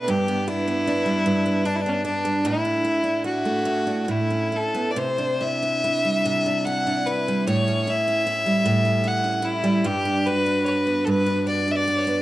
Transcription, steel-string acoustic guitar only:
X:1
M:3/4
L:1/16
Q:1/4=74
K:Amix
V:1 name="Steel-string acoustic guitar"
G,, B, D B, D G, G,, B, D B, D G, | A,, D E D E A, A,, D A,, C E B, | =C, D E D E G, C, D E D E G, | A,, C E C E G, A,, C E C E G, |
G,, D F D F B, G,, D F D F B, |]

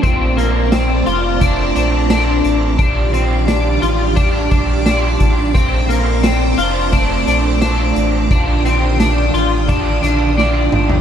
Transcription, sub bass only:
X:1
M:4/4
L:1/8
Q:1/4=87
K:Bb
V:1 name="Sub bass" clef=bass
B,,,3 F,,,2 B,,,2 A,,, | B,,,3 A,,,2 B,,,2 A,,, | B,,,3 F,,,2 B,,,2 A,,, | B,,,3 A,,,2 B,,,2 A,,, |]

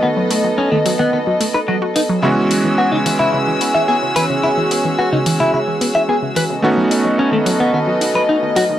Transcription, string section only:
X:1
M:4/4
L:1/8
Q:1/4=109
K:E
V:1 name="String section"
[B,Ad]8 | [CFGe']8- | [CFGe']8 | [B,Ad]8 |]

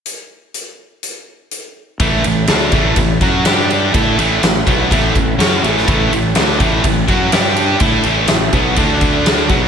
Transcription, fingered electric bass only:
X:1
M:4/4
L:1/8
Q:1/4=124
K:Amix
V:1 name="Fingered electric bass" clef=bass
z8 | A,,, A,,, D,, A,,, A,,, F,, G,,2 | A,, A,,, A,,, B,,, A,,, A,,, F,, A,,, | A,,, A,,, D,, A,,, A,,, F,, G,,2 |
A,, A,,, A,,, B,,, D,,3 B,,, |]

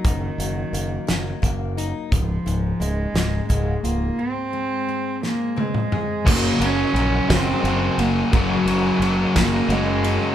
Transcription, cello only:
X:1
M:6/8
L:1/8
Q:3/8=58
K:Gblyd
V:1 name="Cello"
E,4 z2 | F,2 A,2 A, B, | C3 B, A,2 | B, D2 C2 B, |
G,3 B, A,2 |]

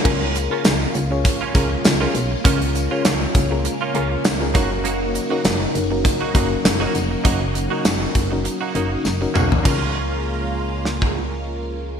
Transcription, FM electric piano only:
X:1
M:4/4
L:1/16
Q:"Swing 16ths" 1/4=100
K:Db
V:1 name="FM electric piano"
[DFAB]2 z [DFAB]3 z [DFAd]2 z [DFAB]2 z [DFAB]2 z | [DFAB]2 z [DFAd]3 z [DFAB]2 z [DFAB]2 z [DFAB] [DEGB]2- | [DEGB]2 z [DEGB]3 z [DEGB]2 z [DEGB]2 z [DEGB]2 z | [DEGB]2 z [DEGB]3 z [DEGB]2 z [DEGB]2 z [DEGB]2 z |
[DFAB]16 |]
V:2 name="FM electric piano" clef=bass
D,6 z8 z2 | D,6 z8 z2 | z16 | z16 |
D,,16 |]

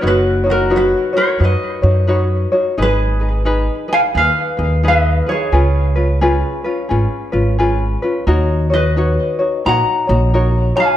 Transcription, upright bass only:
X:1
M:4/4
L:1/16
Q:"Swing" 1/4=87
K:F#
V:1 name="Upright bass" clef=bass
F,,,8 F,, z F,,6 | G,,,8 D,, z D,,6 | C,,8 G,,, z G,,,6 | D,,8 A,,, z A,,,6 |]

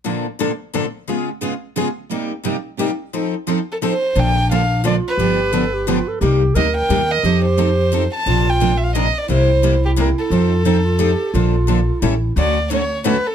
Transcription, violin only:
X:1
M:3/4
L:1/16
Q:"Swing" 1/4=175
K:Bb
V:1 name="Violin"
z12 | z12 | z12 | z6 A2 c4 |
g4 f4 d2 _c2- | _c8- c2 z2 | z4 e2 g4 e2- | e2 c8 a2- |
a2 g3- g/2 =e/2 f2 _e2 d2 | c6 G2 B2 A2- | A12- | A8 z4 |
[K:D] d4 c4 B2 A2 |]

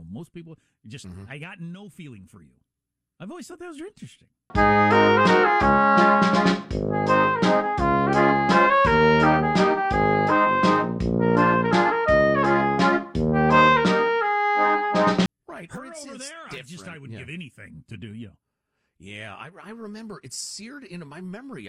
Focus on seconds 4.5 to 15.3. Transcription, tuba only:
X:1
M:3/4
L:1/8
Q:"Swing" 1/4=168
K:Db
V:1 name="Tuba" clef=bass
A,,6 | D,, z4 z | [K:Ab] A,,,6 | D,,6 |
E,,6 | A,,,3 G,,, A,,, B,,, | B,,,6 | D,,6 |
E,,6 | z6 |]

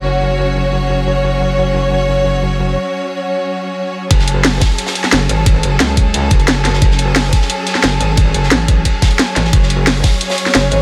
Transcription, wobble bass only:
X:1
M:4/4
L:1/8
Q:1/4=177
K:F#m
V:1 name="Wobble bass" clef=bass
F,,,8- | F,,,8 | z8 | F,,,3 z3 F,,, G,,,- |
G,,, F,,, C,,3 F,,,3 | z6 F,,, G,,,- | G,,, F,,, A,,,2 z3 A,,, | F,,,3 z3 F,,, G,,, |]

